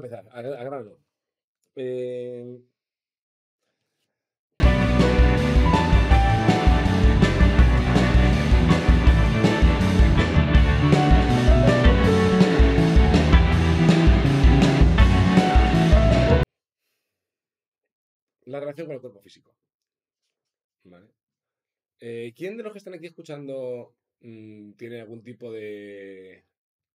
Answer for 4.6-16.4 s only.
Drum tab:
HH |o-o-o-o-o-o-o-o-|o-o-o-o-o-o-o-o-|o-o-o-o-o-o-o-o-|o-o-o-o-o-o-----|
SD |----o-------o---|----o-------o---|----o--o----o---|----o-------o---|
FT |----------------|----------------|----------------|--------------o-|
BD |o-----o---o---o-|o-----o---o---o-|o-----o---o---o-|o-----o---o-----|

HH |o---o---o---o---|o---o---o---o---|o---o---o---o---|o---o---o-------|
SD |----o--o----o---|----o-------o---|----o-------o---|----o--o----o---|
FT |----------------|----------------|----------------|--------------o-|
BD |o-----o---o---o-|------o---o---o-|------o---o---o-|o-----o---o-----|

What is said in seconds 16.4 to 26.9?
la relación con el cuerpo físico. ¿Vale? Eh, ¿Quién de los que están aquí escuchando mm, tiene algún tipo de